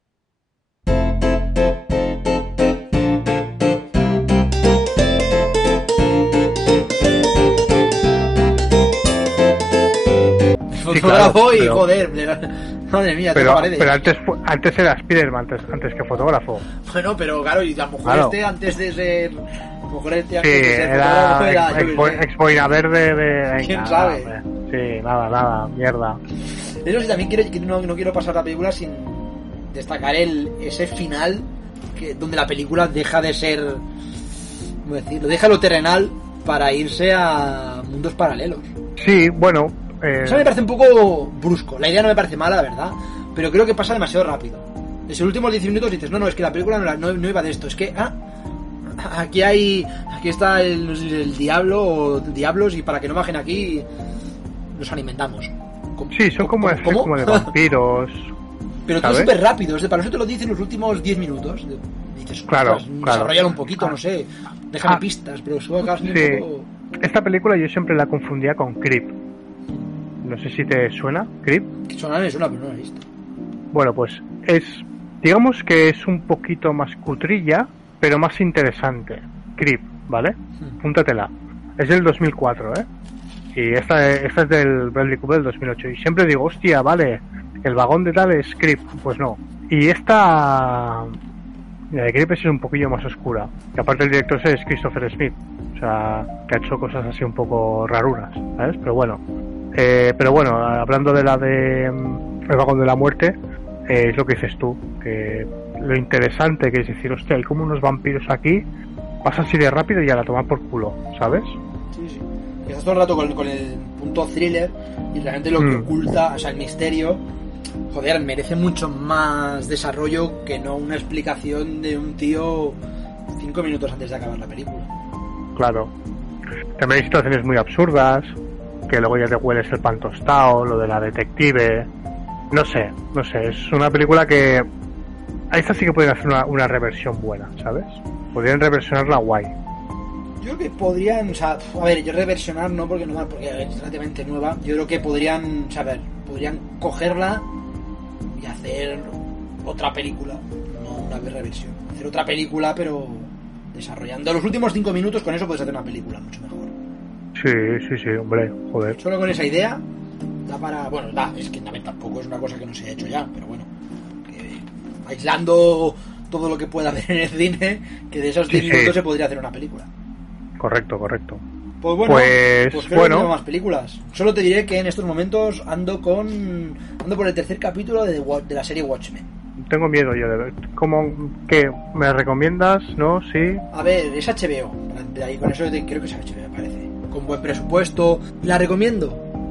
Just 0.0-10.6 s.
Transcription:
0.87 1.69 F1 medium
0.87 1.08 F3 soft
0.87 1.08 C4 medium
0.87 1.09 E4 soft
0.87 1.09 A4 soft
1.21 1.33 F3 medium
1.21 1.33 C4 medium
1.21 1.33 E4 medium
1.21 1.33 A4 medium
1.56 1.67 F3 medium
1.56 1.67 C4 medium
1.56 1.67 E4 medium
1.56 1.68 A4 medium
1.89 2.71 F1 medium
1.89 2.11 F3 soft
1.89 2.11 C4 soft
1.89 2.11 D#4 soft
1.89 2.12 A4 soft
2.25 2.36 F3 medium
2.25 2.36 C4 medium
2.25 2.36 D#4 medium
2.25 2.36 A4 medium
2.58 2.69 F3 medium
2.58 2.69 C4 medium
2.58 2.70 D#4 medium
2.58 2.70 A4 medium
2.93 3.74 A#1 medium
2.93 3.13 D3 soft
2.93 3.14 F3 medium
2.93 3.14 A#3 medium
2.93 3.14 D4 medium
2.93 3.14 A4 medium
3.26 3.37 D3 medium
3.26 3.37 F3 medium
3.26 3.38 A#3 medium
3.26 3.38 D4 medium
3.26 3.38 A4 medium
3.60 3.71 D3 medium
3.60 3.72 F3 medium
3.60 3.72 A#3 medium
3.60 3.72 D4 medium
3.60 3.72 A4 medium
3.94 4.76 C2 medium
3.94 4.15 C3 medium
3.94 4.15 G3 medium
3.94 4.16 A#3 medium
3.94 4.16 E4 medium
3.94 4.16 G4 medium
4.28 4.40 C3 medium
4.28 4.40 G3 medium
4.28 4.40 A#3 medium
4.28 4.40 E4 medium
4.28 4.40 G4 medium
4.52 4.64 G4 medium
4.63 4.74 C3 medium
4.63 4.74 G3 medium
4.63 4.74 A#3 medium
4.63 4.74 E4 medium
4.63 4.74 G4 medium
4.63 4.85 A#4 medium
4.86 4.97 C5 medium
4.96 5.78 F1 medium
4.96 5.17 F3 soft
4.96 5.18 C4 medium
4.96 5.18 E4 medium
4.96 5.18 A4 medium
4.96 5.19 D5 medium
5.20 5.54 C5 medium
5.31 5.42 F3 medium
5.31 5.42 C4 medium
5.31 5.42 E4 medium
5.31 5.42 A4 medium
5.54 5.65 A4 medium
5.64 5.76 F3 medium
5.64 5.76 C4 medium
5.64 5.76 E4 medium
5.64 5.76 A4 medium
5.64 5.72 A4 medium
5.89 6.57 A#4 medium
5.98 6.80 A#1 medium
5.98 6.19 D3 medium
5.98 6.19 F3 medium
5.98 6.19 A#3 medium
5.98 6.20 D4 medium
5.98 6.20 A4 medium
6.32 6.43 D3 medium
6.32 6.44 F3 medium
6.32 6.44 A#3 medium
6.32 6.44 D4 medium
6.32 6.44 A4 medium
6.56 6.68 G4 medium
6.66 6.77 D3 medium
6.66 6.78 F3 medium
6.66 6.78 A#3 medium
6.66 6.78 D4 medium
6.66 6.78 A4 medium
6.66 6.74 A#4 medium
6.90 7.02 C5 medium
7.00 7.28 G1 medium
7.00 7.21 D3 medium
7.00 7.22 F3 medium
7.00 7.22 A#3 medium
7.00 7.22 D4 medium
7.00 7.22 G4 medium
7.04 7.23 D5 medium
7.23 7.56 A#4 medium
7.34 7.63 A1 medium
7.34 7.46 D3 medium
7.34 7.46 F3 medium
7.34 7.46 A#3 medium
7.34 7.47 D4 medium
7.34 7.47 G4 medium
7.58 7.63 A#4 medium
7.68 7.97 A#1 medium
7.68 7.80 D3 medium
7.68 7.80 F3 medium
7.68 7.80 A#3 medium
7.68 7.80 D4 medium
7.68 7.80 G4 medium
7.68 7.89 A4 medium
7.92 8.57 G4 medium
8.03 8.84 C2 medium
8.03 8.24 C3 medium
8.03 8.24 G3 soft
8.03 8.24 A#3 medium
8.03 8.24 E4 medium
8.03 8.24 G4 medium
8.36 8.47 C3 medium
8.36 8.48 G3 medium
8.36 8.48 A#3 medium
8.36 8.48 E4 medium
8.36 8.48 G4 medium
8.58 8.63 G4 medium
8.70 8.81 C3 medium
8.70 8.82 G3 medium
8.70 8.82 A#3 medium
8.70 8.82 E4 medium
8.70 8.82 G4 medium
8.70 8.90 A#4 medium
8.92 9.05 C5 medium
9.04 9.85 F2 medium
9.04 9.25 F3 medium
9.04 9.25 C4 medium
9.04 9.26 E4 medium
9.04 9.26 A4 medium
9.04 9.26 D5 medium
9.26 9.57 C5 medium
9.37 9.49 F3 medium
9.37 9.49 C4 medium
9.37 9.49 E4 medium
9.37 9.49 A4 medium
9.60 9.72 A4 medium
9.71 9.82 F3 medium
9.71 9.83 C4 medium
9.71 9.83 E4 medium
9.71 9.83 A4 medium
9.71 9.93 A4 medium
9.94 10.55 B4 medium
10.05 10.55 G2 medium
10.05 10.26 D3 medium
10.05 10.27 F3 medium
10.05 10.27 B3 medium
10.05 10.27 D4 medium
10.05 10.27 G4 medium
10.39 10.50 D3 medium
10.39 10.51 F3 medium
10.39 10.51 B3 medium
10.39 10.51 D4 medium
10.39 10.51 G4 medium

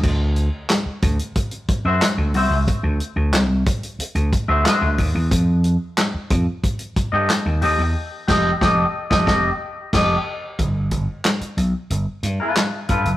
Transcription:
0.03 0.48 D2 medium
0.03 kick loud
0.03 crash medium
0.36 closed hi-hat medium
0.69 snare loud
0.69 clap medium
0.69 closed hi-hat medium
0.86 muted slap bass stroke medium
1.02 1.17 D2 medium
1.02 kick loud
1.02 closed hi-hat medium
1.19 closed hi-hat medium
1.35 kick loud
1.35 closed hi-hat medium
1.51 closed hi-hat medium
1.68 muted slap bass stroke soft
1.68 kick loud
1.68 closed hi-hat medium
1.85 2.00 F#2 medium
1.85 2.05 F#4 medium
1.85 2.04 C5 medium
1.85 2.04 E5 medium
2.02 snare loud
2.02 clap medium
2.02 closed hi-hat loud
2.18 2.32 D2 medium
2.34 2.49 C2 loud
2.34 2.53 F#4 medium
2.34 2.54 C5 medium
2.34 2.54 E5 loud
2.34 open hi-hat medium
2.51 2.65 C#2 medium
2.68 kick loud
2.68 closed hi-hat loud
2.83 2.98 D2 loud
3.00 closed hi-hat medium
3.16 3.31 D2 medium
3.32 3.62 C2 medium
3.32 snare loud
3.32 clap medium
3.32 closed hi-hat medium
3.66 kick loud
3.66 closed hi-hat medium
3.83 closed hi-hat medium
3.99 muted slap bass stroke soft
3.99 closed hi-hat loud
4.15 4.30 D2 medium
4.15 closed hi-hat medium
4.33 kick medium
4.33 closed hi-hat medium
4.48 4.63 D2 medium
4.48 4.63 F#4 medium
4.48 4.65 C5 medium
4.48 4.65 E5 loud
4.64 4.85 F#4 medium
4.64 4.86 C5 medium
4.64 4.86 E5 medium
4.64 snare loud
4.64 clap medium
4.64 closed hi-hat medium
4.81 4.98 D2 medium
4.98 5.13 D#2 medium
4.98 kick loud
4.98 open hi-hat medium
5.15 5.31 E2 loud
5.31 5.75 F2 loud
5.31 kick loud
5.31 closed hi-hat loud
5.64 closed hi-hat medium
5.97 snare loud
5.97 clap medium
5.97 closed hi-hat medium
6.14 muted slap bass stroke soft
6.30 6.45 F2 medium
6.30 kick loud
6.30 closed hi-hat medium
6.64 kick loud
6.64 closed hi-hat medium
6.79 closed hi-hat medium
6.96 muted slap bass stroke soft
6.96 kick loud
6.96 closed hi-hat medium
7.12 7.27 G2 medium
7.12 7.32 G4 medium
7.12 7.31 A4 medium
7.12 7.31 D#5 medium
7.29 snare loud
7.29 clap medium
7.29 closed hi-hat loud
7.46 7.60 D#2 medium
7.62 7.77 D#2 medium
7.62 7.80 G4 medium
7.62 7.81 A4 medium
7.62 7.81 D#5 medium
7.62 open hi-hat medium
7.78 7.93 E2 medium
8.28 8.51 F1 loud
8.28 8.50 G4 loud
8.28 8.51 A4 loud
8.28 8.51 D#5 loud
8.28 kick loud
8.28 snare loud
8.28 crash medium
8.61 8.84 F1 loud
8.61 8.83 G4 loud
8.61 8.84 A4 loud
8.61 8.85 D#5 loud
8.61 kick loud
8.61 snare loud
9.10 9.25 F1 medium
9.10 9.26 G4 medium
9.10 9.25 A4 loud
9.10 9.24 D#5 loud
9.10 kick loud
9.10 snare loud
9.26 9.49 F1 loud
9.26 9.50 G4 loud
9.26 9.50 A4 medium
9.26 9.49 D#5 medium
9.26 kick loud
9.26 snare loud
9.93 10.15 F1 loud
9.93 10.15 G4 loud
9.93 10.16 A4 medium
9.93 10.16 D#5 medium
9.93 kick loud
9.93 snare loud
9.93 crash medium
10.59 10.88 G1 medium
10.59 kick medium
10.59 closed hi-hat loud
10.91 11.06 G1 medium
10.91 kick medium
10.91 closed hi-hat medium
11.24 snare loud
11.24 clap medium
11.24 closed hi-hat loud
11.41 muted slap bass stroke soft
11.41 closed hi-hat soft
11.57 11.72 B1 medium
11.57 closed hi-hat medium
11.90 12.05 G1 loud
11.90 closed hi-hat medium
12.23 12.38 G2 loud
12.23 closed hi-hat medium
12.40 12.61 F4 medium
12.40 12.61 A4 medium
12.40 12.60 B4 medium
12.56 snare loud
12.56 clap medium
12.56 closed hi-hat loud
12.89 13.04 G2 medium
12.89 13.08 F4 medium
12.89 13.08 A4 medium
12.89 13.09 B4 medium
12.89 kick medium
12.89 closed hi-hat medium
13.05 13.16 F#1 medium
13.05 closed hi-hat medium

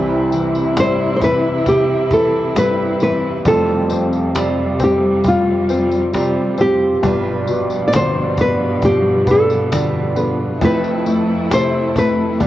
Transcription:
0.00 3.42 C2 medium
0.00 0.76 C3 medium
0.00 3.42 C3 medium
0.00 0.77 E3 medium
0.00 0.76 G3 medium
0.00 0.77 C4 medium
0.00 3.42 C4 medium
0.00 0.76 E4 medium
0.00 3.42 E4 medium
0.00 0.82 G4 medium
0.00 0.77 B4 medium
0.32 1.21 E3 medium
0.32 cajon slap soft
0.32 tambourine medium
0.55 tambourine soft
0.76 2.52 G2 soft
0.76 2.12 G3 medium
0.76 2.11 C4 medium
0.76 2.10 E4 medium
0.76 1.15 C5 loud
0.76 cajon slap loud
0.76 tambourine medium
1.16 1.22 C5 medium
1.21 2.11 E3 medium
1.21 1.69 B4 medium
1.21 cajon bass medium
1.21 tambourine soft
1.66 3.42 C3 soft
1.66 2.13 G4 medium
1.66 cajon bass medium
1.66 cajon slap soft
1.66 tambourine soft
2.10 3.00 E3 medium
2.10 2.54 G3 soft
2.10 2.55 C4 soft
2.10 2.56 E4 soft
2.10 2.58 A4 medium
2.10 2.55 B4 medium
2.10 cajon bass medium
2.10 tambourine soft
2.55 3.43 G2 medium
2.55 3.00 G3 medium
2.55 3.01 C4 medium
2.55 3.00 E4 medium
2.55 2.99 B4 medium
2.55 cajon slap loud
2.55 tambourine medium
3.00 3.44 E3 medium
3.00 3.45 G3 soft
3.00 3.45 C4 medium
3.00 3.46 E4 medium
3.00 3.45 B4 medium
3.00 3.43 B4 loud
3.00 cajon slap soft
3.00 tambourine medium
3.45 7.00 F1 medium
3.45 7.00 F2 medium
3.45 7.00 C3 medium
3.45 4.38 F3 medium
3.45 7.00 G3 medium
3.45 4.34 G3 medium
3.45 4.35 C4 medium
3.45 4.36 F4 medium
3.45 4.77 A4 medium
3.45 4.36 C5 medium
3.45 cajon bass loud
3.45 tambourine medium
3.90 4.78 C4 medium
3.90 cajon slap soft
3.90 tambourine medium
4.13 tambourine soft
4.35 6.10 C3 soft
4.35 5.73 G3 medium
4.35 5.70 C4 medium
4.35 5.70 F4 medium
4.35 5.68 C5 medium
4.35 cajon slap loud
4.35 tambourine medium
4.79 5.68 C4 medium
4.79 cajon bass medium
4.79 tambourine medium
4.84 5.28 G4 medium
5.24 6.99 G3 medium
5.24 cajon bass medium
5.24 cajon slap soft
5.24 tambourine soft
5.28 6.64 F4 medium
5.69 6.57 C4 medium
5.69 6.13 C4 soft
5.69 6.14 F4 soft
5.69 6.14 C5 medium
5.69 cajon slap soft
5.69 tambourine soft
5.91 tambourine soft
6.13 7.01 C3 medium
6.13 6.58 G3 medium
6.13 6.59 C4 medium
6.13 6.59 F4 medium
6.13 6.58 C5 medium
6.13 cajon slap loud
6.13 tambourine medium
6.58 7.02 C4 medium
6.58 7.04 C4 soft
6.58 7.04 F4 soft
6.58 7.87 G4 loud
6.58 7.04 C5 medium
6.58 cajon slap soft
6.58 tambourine medium
7.03 10.57 G1 medium
7.03 10.58 G2 medium
7.03 10.58 B2 medium
7.03 10.58 F3 medium
7.03 7.92 G3 medium
7.03 7.93 D4 medium
7.03 7.94 F4 medium
7.03 7.94 B4 medium
7.03 cajon bass loud
7.03 tambourine soft
7.47 9.24 B2 medium
7.47 cajon slap soft
7.47 tambourine medium
7.70 tambourine soft
7.88 7.94 D5 medium
7.93 9.68 D3 soft
7.93 9.27 G3 medium
7.93 9.28 D4 medium
7.93 9.27 F4 medium
7.93 8.36 C5 loud
7.93 cajon slap loud
7.93 tambourine medium
8.37 9.26 B3 medium
8.37 8.81 B4 medium
8.37 cajon bass medium
8.37 tambourine soft
8.82 10.58 F3 medium
8.82 9.30 G4 loud
8.82 cajon bass medium
8.82 cajon slap soft
8.82 tambourine soft
9.27 10.14 B3 medium
9.27 9.72 D4 soft
9.27 9.72 F4 soft
9.27 10.23 A4 medium
9.27 9.72 B4 soft
9.27 cajon bass medium
9.27 tambourine soft
9.50 tambourine soft
9.72 10.59 D3 medium
9.72 10.17 G3 medium
9.72 10.17 D4 medium
9.72 10.16 F4 medium
9.72 10.15 B4 medium
9.72 cajon slap loud
9.72 tambourine medium
10.16 10.60 B3 medium
10.16 10.61 D4 soft
10.16 10.62 F4 medium
10.16 10.61 B4 soft
10.16 cajon slap soft
10.16 tambourine medium
10.23 10.67 G4 medium
10.61 12.37 F1 medium
10.61 12.37 F2 medium
10.61 12.39 F2 medium
10.61 11.55 F3 medium
10.61 12.39 A3 medium
10.61 11.49 A3 medium
10.61 11.50 C4 medium
10.61 12.39 E4 medium
10.61 11.51 E4 medium
10.61 11.51 A4 medium
10.61 11.53 B4 medium
10.61 cajon bass medium
10.61 tambourine soft
10.84 tambourine soft
11.06 11.94 A3 medium
11.06 cajon slap soft
11.06 tambourine medium
11.50 12.38 C3 medium
11.50 12.40 A3 medium
11.50 12.40 C4 medium
11.50 12.41 E4 medium
11.50 12.41 A4 medium
11.50 11.98 C5 medium
11.50 cajon slap loud
11.50 tambourine medium
11.96 12.39 A3 medium
11.96 12.46 B4 medium
11.96 cajon bass medium
11.96 tambourine soft
12.40 12.46 G1 medium
12.40 12.46 G2 medium
12.40 12.46 F3 medium
12.40 12.46 G3 medium
12.40 12.46 B3 medium
12.40 12.46 D4 medium
12.40 12.46 F4 medium
12.40 12.46 B4 medium
12.40 cajon bass medium
12.40 cajon slap soft
12.40 tambourine soft

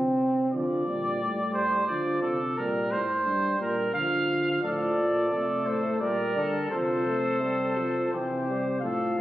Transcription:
0.00 0.51 C3 medium
0.00 0.53 C4 medium
0.53 0.86 D3 medium
0.53 0.86 F3 medium
0.53 1.50 D5 medium
0.86 1.23 A#2 medium
0.86 1.86 G3 medium
1.21 1.88 A2 medium
1.53 1.87 C5 medium
1.87 2.24 D3 medium
1.87 2.40 F3 medium
1.87 2.21 D5 medium
2.22 2.56 C3 medium
2.22 2.59 A4 medium
2.57 2.92 A#2 medium
2.57 3.00 G3 medium
2.57 2.93 A#4 medium
2.91 3.24 A2 medium
2.91 3.60 C5 medium
3.25 3.59 G2 medium
3.25 3.90 G3 medium
3.60 3.95 A#2 medium
3.60 3.94 A#4 medium
3.94 4.62 D3 medium
3.94 4.63 F3 medium
3.94 4.62 F5 medium
4.62 4.95 A2 medium
4.62 5.29 F3 medium
4.62 5.29 A4 medium
4.62 5.67 D5 medium
4.97 5.30 A#2 medium
5.31 5.65 C3 medium
5.31 6.04 A3 medium
5.31 6.00 A4 medium
5.66 6.00 A2 medium
5.66 5.99 C5 medium
6.00 6.35 A#2 medium
6.00 6.71 G3 medium
6.00 6.70 A#4 medium
6.00 6.35 D5 medium
6.35 6.70 D3 medium
6.35 6.70 A4 medium
6.71 7.94 C3 medium
6.71 7.06 F3 medium
6.71 8.16 A4 medium
6.71 8.10 C5 medium
7.07 7.44 A3 medium
7.43 7.79 G3 medium
7.78 8.12 F3 medium
8.11 8.81 C3 medium
8.11 8.47 E3 medium
8.11 8.67 G4 medium
8.11 8.80 C5 medium
8.48 8.82 G3 medium
8.81 9.15 A2 medium
8.81 9.21 F3 medium
8.81 9.16 A4 medium
8.81 9.21 F5 medium
9.17 9.21 A2 medium

